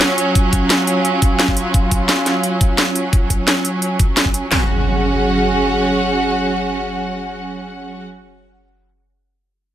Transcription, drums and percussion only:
0.01 snare loud
0.01 closed hi-hat medium
0.18 closed hi-hat medium
0.35 kick loud
0.35 closed hi-hat medium
0.53 kick medium
0.53 closed hi-hat medium
0.70 snare loud
0.70 closed hi-hat medium
0.87 closed hi-hat medium
1.05 closed hi-hat medium
1.22 kick loud
1.22 closed hi-hat medium
1.39 snare loud
1.39 closed hi-hat medium
1.48 kick medium
1.57 closed hi-hat medium
1.74 kick loud
1.74 closed hi-hat medium
1.91 kick medium
1.91 closed hi-hat medium
2.09 snare loud
2.09 closed hi-hat medium
2.26 snare soft
2.26 closed hi-hat medium
2.43 closed hi-hat medium
2.61 kick loud
2.61 closed hi-hat medium
2.78 snare loud
2.78 closed hi-hat medium
2.96 closed hi-hat loud
3.13 kick loud
3.13 closed hi-hat medium
3.30 kick medium
3.30 closed hi-hat loud
3.47 snare loud
3.47 closed hi-hat medium
3.65 closed hi-hat medium
3.82 closed hi-hat medium
3.99 kick loud
3.99 closed hi-hat medium
4.17 snare loud
4.17 closed hi-hat medium
4.26 kick medium
4.34 closed hi-hat medium
4.52 snare loud
4.52 clap medium

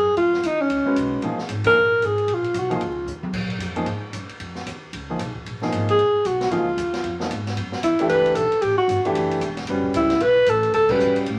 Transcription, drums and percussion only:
0.17 ride medium
0.33 snare soft
0.43 hi-hat pedal soft
0.43 ride medium
0.70 ride medium
0.96 hi-hat pedal medium
0.96 ride medium
1.22 ride medium
1.38 snare soft
1.49 hi-hat pedal medium
1.49 ride medium
1.64 kick medium
1.64 ride medium
2.02 hi-hat pedal soft
2.02 ride medium
2.18 ride soft
2.28 ride medium
2.44 ride soft
2.54 hi-hat pedal medium
2.54 ride medium
2.71 ride soft
2.81 ride soft
3.07 hi-hat pedal medium
3.23 high tom medium
3.33 kick medium
3.33 crash medium
3.50 ride soft
3.60 hi-hat pedal soft
3.60 ride medium
3.76 ride soft
3.86 ride soft
4.13 hi-hat pedal medium
4.13 ride medium
4.29 ride soft
4.40 ride medium
4.55 snare soft
4.67 hi-hat pedal medium
4.67 ride medium
4.93 ride medium
5.19 hi-hat pedal medium
5.19 ride medium
5.35 kick medium
5.46 ride medium
5.62 snare soft
5.72 hi-hat pedal soft
5.72 ride medium
5.89 ride soft
5.99 ride medium
6.25 hi-hat pedal medium
6.25 ride medium
6.41 snare medium
6.41 ride soft
6.51 ride medium
6.78 hi-hat pedal medium
6.78 ride medium
6.93 snare soft
6.93 ride soft
7.04 ride soft
7.20 snare soft
7.31 hi-hat pedal soft
7.31 ride medium
7.47 snare soft
7.47 ride soft
7.57 ride medium
7.72 snare soft
7.83 hi-hat pedal medium
7.83 ride medium
7.99 ride medium
8.09 ride medium
8.26 ride soft
8.35 hi-hat pedal medium
8.35 ride medium
8.52 ride soft
8.62 ride medium
8.89 hi-hat pedal medium
8.89 ride medium
9.05 ride soft
9.15 ride medium
9.31 ride medium
9.41 hi-hat pedal soft
9.41 ride medium
9.57 snare soft
9.57 ride soft
9.67 ride medium
9.83 kick medium
9.94 hi-hat pedal medium
9.94 ride medium
10.10 snare soft
10.10 ride medium
10.20 ride medium
10.46 hi-hat pedal medium
10.46 ride medium
10.63 ride soft
10.73 ride medium
10.89 kick medium
10.89 crash medium
11.00 hi-hat pedal medium
11.16 ride medium
11.26 ride medium

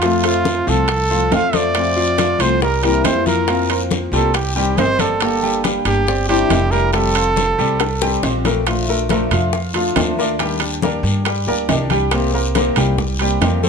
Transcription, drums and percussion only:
0.02 high bongo medium
0.02 high conga soft
0.02 high timbale medium
0.02 long guiro medium
0.23 high conga soft
0.23 high timbale medium
0.45 high bongo medium
0.45 high conga medium
0.45 low timbale medium
0.45 short guiro medium
0.67 high bongo soft
0.67 high conga soft
0.67 short guiro medium
0.88 high bongo medium
0.88 high conga soft
0.88 high timbale medium
0.88 long guiro medium
1.10 high bongo soft
1.10 high conga soft
1.32 high bongo soft
1.32 low bongo medium
1.32 high conga medium
1.32 high timbale medium
1.32 low timbale medium
1.32 short guiro medium
1.53 high bongo soft
1.53 high conga medium
1.53 high timbale medium
1.53 short guiro medium
1.75 high bongo medium
1.75 high conga soft
1.75 high timbale medium
1.75 long guiro medium
1.98 high conga soft
2.18 high bongo medium
2.18 high conga medium
2.18 high timbale medium
2.18 low timbale medium
2.18 short guiro medium
2.40 high bongo soft
2.40 high conga soft
2.40 high timbale medium
2.40 short guiro medium
2.61 high bongo medium
2.61 high conga soft
2.61 long guiro medium
2.83 high bongo soft
2.83 high conga soft
2.83 high timbale medium
3.04 high bongo soft
3.04 low bongo medium
3.04 high conga medium
3.04 high timbale medium
3.04 low timbale medium
3.04 short guiro medium
3.26 high bongo soft
3.26 high conga medium
3.26 short guiro medium
3.48 high bongo medium
3.48 high conga soft
3.48 high timbale medium
3.48 long guiro medium
3.70 high conga soft
3.70 high timbale medium
3.91 high bongo medium
3.91 high conga medium
3.91 low timbale medium
3.91 short guiro medium
4.13 high bongo soft
4.13 high conga soft
4.13 short guiro medium
4.34 high bongo medium
4.34 high conga soft
4.34 high timbale medium
4.34 long guiro medium
4.56 high bongo soft
4.56 high conga soft
4.77 high bongo soft
4.77 low bongo medium
4.77 high conga medium
4.77 high timbale medium
4.77 low timbale medium
4.77 short guiro medium
4.99 high bongo soft
4.99 high conga medium
4.99 high timbale medium
4.99 short guiro medium
5.20 high bongo medium
5.20 high conga soft
5.20 high timbale medium
5.20 long guiro medium
5.43 high conga soft
5.64 high bongo medium
5.64 high conga medium
5.64 high timbale medium
5.64 low timbale medium
5.64 short guiro medium
5.85 high bongo soft
5.85 high conga soft
5.85 high timbale medium
5.85 short guiro medium
6.07 high bongo medium
6.07 high conga soft
6.07 long guiro medium
6.29 high bongo soft
6.29 high conga soft
6.29 high timbale medium
6.50 high bongo soft
6.50 low bongo medium
6.50 high conga medium
6.50 high timbale medium
6.50 low timbale medium
6.50 short guiro medium
6.71 high bongo soft
6.71 short guiro medium
6.93 high bongo medium
6.93 high conga soft
6.93 high timbale medium
6.93 long guiro medium
7.15 high conga soft
7.15 high timbale medium
7.36 high bongo medium
7.36 high conga medium
7.36 low timbale medium
7.36 short guiro medium
7.59 high bongo soft
7.59 high conga soft
7.59 short guiro medium
7.80 high bongo medium
7.80 high conga soft
7.80 high timbale medium
7.80 long guiro medium
8.02 high bongo medium
8.02 high conga soft
8.23 low bongo medium
8.23 high conga medium
8.23 high timbale medium
8.23 low timbale medium
8.23 short guiro medium
8.45 low bongo medium
8.45 high conga medium
8.45 high timbale medium
8.45 short guiro medium
8.67 high bongo medium
8.67 high conga soft
8.67 high timbale medium
8.67 long guiro medium
8.88 high conga soft
9.09 high bongo medium
9.09 high conga loud
9.09 high timbale medium
9.09 low timbale medium
9.09 short guiro medium
9.31 high bongo soft
9.31 high conga soft
9.31 low conga medium
9.31 high timbale medium
9.31 short guiro medium
9.53 high bongo medium
9.53 high conga soft
9.53 long guiro medium
9.74 high bongo soft
9.74 high conga soft
9.74 high timbale medium
9.96 high bongo soft
9.96 low bongo medium
9.96 high conga medium
9.96 high timbale loud
9.96 low timbale medium
9.96 short guiro medium
10.19 high bongo soft
10.19 short guiro medium
10.39 high bongo medium
10.39 high conga soft
10.39 high timbale medium
10.39 long guiro medium
10.60 high conga soft
10.60 high timbale medium
10.82 high bongo medium
10.82 high conga medium
10.82 low timbale medium
10.82 short guiro medium
11.05 high bongo soft
11.05 high conga soft
11.05 short guiro medium
11.25 high bongo medium
11.25 high conga soft
11.25 high timbale medium
11.25 long guiro medium
11.48 high bongo soft
11.48 high conga soft
11.69 high bongo soft
11.69 low bongo medium
11.69 high conga medium
11.69 high timbale medium
11.69 low timbale medium
11.69 short guiro medium
11.90 high bongo soft
11.90 high conga medium
11.90 high timbale medium
11.90 short guiro medium
12.11 high bongo medium
12.11 high conga soft
12.11 high timbale medium
12.11 long guiro medium
12.34 high conga soft
12.55 high bongo medium
12.55 high conga medium
12.55 high timbale medium
12.55 low timbale medium
12.55 short guiro medium
12.76 high bongo soft
12.76 high conga soft
12.76 low conga medium
12.76 high timbale medium
12.76 short guiro medium
12.98 high bongo medium
12.98 high conga soft
12.98 low conga medium
12.98 long guiro medium
13.19 high bongo soft
13.19 high conga soft
13.19 high timbale medium
13.42 high bongo soft
13.42 low bongo medium
13.42 high conga medium
13.42 high timbale medium
13.42 low timbale medium
13.42 short guiro medium
13.63 high bongo soft
13.63 high conga medium
13.63 short guiro medium

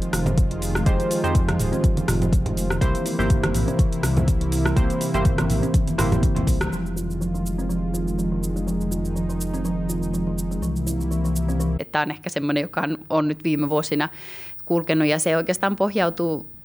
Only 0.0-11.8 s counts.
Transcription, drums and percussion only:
0.02 closed hi-hat soft
0.02 shaker soft
0.13 cross-stick medium
0.13 open hi-hat medium
0.13 high conga medium
0.13 shaker medium
0.26 closed hi-hat soft
0.26 high conga loud
0.26 low conga loud
0.26 shaker soft
0.38 kick loud
0.38 closed hi-hat medium
0.38 shaker medium
0.51 closed hi-hat soft
0.62 open hi-hat medium
0.62 shaker loud
0.75 cross-stick medium
0.75 shaker soft
0.86 kick loud
0.86 closed hi-hat medium
0.86 shaker medium
1.00 closed hi-hat soft
1.00 shaker soft
1.11 open hi-hat medium
1.11 shaker medium
1.24 closed hi-hat soft
1.24 high conga medium
1.24 shaker soft
1.35 kick loud
1.35 closed hi-hat medium
1.35 shaker medium
1.49 cross-stick medium
1.49 closed hi-hat soft
1.49 high conga loud
1.59 mid tom medium
1.59 open hi-hat medium
1.59 shaker medium
1.73 closed hi-hat soft
1.73 shaker soft
1.84 kick loud
1.84 closed hi-hat medium
1.84 high conga medium
1.84 shaker medium
1.97 closed hi-hat soft
1.97 high conga loud
1.97 shaker soft
2.08 cross-stick medium
2.08 mid tom medium
2.08 open hi-hat medium
2.08 shaker medium
2.22 closed hi-hat soft
2.22 low conga loud
2.22 shaker soft
2.33 kick loud
2.33 closed hi-hat medium
2.33 shaker soft
2.46 closed hi-hat soft
2.46 low conga loud
2.57 open hi-hat medium
2.57 shaker medium
2.70 cross-stick medium
2.70 high conga medium
2.70 shaker soft
2.81 kick loud
2.81 closed hi-hat medium
2.81 shaker soft
2.95 closed hi-hat soft
2.95 shaker soft
3.06 open hi-hat medium
3.06 shaker medium
3.19 high conga medium
3.19 shaker soft
3.30 kick loud
3.30 closed hi-hat medium
3.30 shaker soft
3.44 cross-stick medium
3.44 closed hi-hat soft
3.44 high conga loud
3.54 mid tom medium
3.54 open hi-hat medium
3.54 shaker medium
3.68 closed hi-hat soft
3.68 shaker soft
3.79 kick loud
3.79 closed hi-hat medium
3.79 shaker medium
3.92 closed hi-hat soft
3.92 shaker soft
4.03 cross-stick medium
4.03 open hi-hat loud
4.03 high conga medium
4.03 shaker medium
4.17 closed hi-hat soft
4.17 high conga medium
4.17 low conga loud
4.17 shaker soft
4.28 kick loud
4.28 closed hi-hat medium
4.28 shaker medium
4.41 closed hi-hat soft
4.52 open hi-hat medium
4.52 shaker medium
4.66 cross-stick medium
4.66 shaker soft
4.77 kick loud
4.77 closed hi-hat medium
4.77 shaker medium
4.90 closed hi-hat soft
4.90 shaker soft
5.01 open hi-hat medium
5.01 shaker medium
5.14 closed hi-hat soft
5.14 high conga medium
5.14 shaker soft
5.25 kick loud
5.25 closed hi-hat medium
5.25 shaker medium
5.38 cross-stick medium
5.38 closed hi-hat soft
5.38 high conga loud
5.38 low conga medium
5.38 shaker soft
5.50 mid tom medium
5.50 open hi-hat medium
5.50 shaker medium
5.63 closed hi-hat soft
5.63 shaker soft
5.74 kick loud
5.74 closed hi-hat medium
5.74 high conga medium
5.74 shaker medium
5.87 closed hi-hat soft
5.87 high conga medium
5.87 shaker soft
5.99 cross-stick medium
5.99 mid tom medium
5.99 open hi-hat medium
5.99 shaker medium
6.12 closed hi-hat soft
6.12 low conga loud
6.12 shaker soft
6.23 kick loud
6.23 closed hi-hat medium
6.23 shaker medium
6.36 closed hi-hat soft
6.36 mid tom medium
6.36 low conga loud
6.47 kick medium
6.47 open hi-hat medium
6.47 shaker medium
6.60 cross-stick medium
6.60 closed hi-hat soft
6.60 high conga medium
6.60 shaker soft
6.73 shaker soft
6.86 shaker soft
6.97 shaker medium
7.11 shaker soft
7.22 shaker soft
7.35 shaker soft
7.46 shaker medium
7.59 shaker soft
7.70 shaker soft
7.95 shaker medium
8.08 shaker soft
8.19 shaker medium
8.43 shaker medium
8.57 shaker soft
8.68 shaker medium
8.81 shaker soft
8.92 shaker medium
9.05 shaker soft
9.16 shaker soft
9.30 shaker soft
9.41 shaker medium
9.54 shaker soft
9.65 shaker medium
9.89 shaker medium
10.03 shaker soft
10.14 shaker medium
10.38 shaker medium
10.52 shaker soft
10.63 shaker medium
10.76 shaker soft
10.87 shaker medium
11.01 shaker soft
11.12 shaker medium
11.25 shaker soft
11.36 shaker medium
11.49 shaker soft
11.60 shaker medium

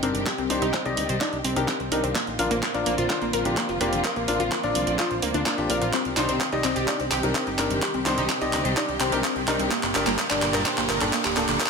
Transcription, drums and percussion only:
0.03 open hi-hat loud
0.15 closed hi-hat soft
0.26 kick loud
0.26 clap medium
0.26 closed hi-hat medium
0.38 closed hi-hat soft
0.50 open hi-hat loud
0.62 closed hi-hat soft
0.74 kick loud
0.74 clap medium
0.74 closed hi-hat medium
0.86 closed hi-hat soft
0.97 open hi-hat loud
1.09 closed hi-hat medium
1.21 kick loud
1.21 clap medium
1.21 closed hi-hat soft
1.33 closed hi-hat soft
1.45 open hi-hat loud
1.56 closed hi-hat medium
1.68 kick loud
1.68 clap medium
1.68 closed hi-hat medium
1.80 closed hi-hat soft
1.92 open hi-hat loud
2.04 closed hi-hat medium
2.15 kick loud
2.15 clap medium
2.15 closed hi-hat medium
2.27 closed hi-hat soft
2.39 open hi-hat loud
2.51 closed hi-hat soft
2.63 kick loud
2.63 clap medium
2.63 closed hi-hat soft
2.74 closed hi-hat soft
2.86 open hi-hat loud
2.98 closed hi-hat soft
3.10 kick loud
3.10 clap medium
3.10 closed hi-hat soft
3.22 closed hi-hat soft
3.33 open hi-hat loud
3.45 closed hi-hat medium
3.57 kick loud
3.57 clap medium
3.57 closed hi-hat soft
3.69 closed hi-hat soft
3.81 open hi-hat loud
3.93 closed hi-hat soft
4.04 kick loud
4.04 clap medium
4.04 closed hi-hat soft
4.16 closed hi-hat soft
4.28 open hi-hat loud
4.40 closed hi-hat soft
4.52 kick loud
4.52 clap medium
4.52 closed hi-hat medium
4.63 closed hi-hat soft
4.75 open hi-hat loud
4.87 closed hi-hat soft
4.99 kick loud
4.99 clap medium
4.99 closed hi-hat soft
5.11 closed hi-hat soft
5.22 open hi-hat loud
5.34 closed hi-hat soft
5.46 kick loud
5.46 clap medium
5.46 closed hi-hat soft
5.58 closed hi-hat soft
5.70 open hi-hat loud
5.82 closed hi-hat soft
5.93 kick loud
5.93 clap medium
5.93 closed hi-hat medium
6.05 closed hi-hat soft
6.17 clap medium
6.17 open hi-hat loud
6.29 closed hi-hat soft
6.41 kick loud
6.41 clap medium
6.41 closed hi-hat soft
6.52 closed hi-hat soft
6.64 clap medium
6.64 open hi-hat loud
6.76 closed hi-hat medium
6.88 kick loud
6.88 clap medium
6.88 closed hi-hat soft
7.00 closed hi-hat soft
7.11 clap medium
7.11 open hi-hat loud
7.23 closed hi-hat soft
7.35 kick loud
7.35 clap medium
7.35 closed hi-hat soft
7.47 closed hi-hat soft
7.59 clap medium
7.59 open hi-hat loud
7.71 closed hi-hat soft
7.82 kick loud
7.82 clap medium
7.82 closed hi-hat medium
7.94 closed hi-hat soft
8.06 clap medium
8.06 open hi-hat loud
8.18 closed hi-hat medium
8.29 kick loud
8.29 clap medium
8.29 closed hi-hat medium
8.41 closed hi-hat soft
8.53 clap medium
8.53 open hi-hat loud
8.65 closed hi-hat soft
8.77 kick loud
8.77 clap medium
8.77 closed hi-hat soft
8.89 closed hi-hat soft
9.00 clap medium
9.00 open hi-hat loud
9.12 closed hi-hat medium
9.24 kick loud
9.24 clap medium
9.24 closed hi-hat medium
9.36 closed hi-hat soft
9.48 clap medium
9.48 open hi-hat loud
9.60 closed hi-hat medium
9.71 kick loud
9.71 clap medium
9.71 closed hi-hat medium
9.83 clap medium
9.83 closed hi-hat soft
9.95 clap medium
9.95 open hi-hat loud
10.07 clap medium
10.07 closed hi-hat medium
10.18 kick loud
10.18 clap medium
10.18 closed hi-hat medium
10.30 clap medium
10.30 closed hi-hat soft
10.42 clap medium
10.42 open hi-hat loud
10.54 clap medium
10.54 closed hi-hat medium
10.66 kick loud
10.66 clap medium
10.66 closed hi-hat medium
10.78 clap medium
10.78 closed hi-hat soft
10.89 clap loud
10.89 open hi-hat loud
11.01 clap medium
11.01 closed hi-hat medium
11.13 kick loud
11.13 clap loud
11.13 closed hi-hat medium
11.25 clap medium
11.25 closed hi-hat soft
11.37 clap medium
11.37 open hi-hat loud
11.49 clap medium
11.49 closed hi-hat medium
11.60 kick loud
11.60 clap loud
11.60 closed hi-hat medium

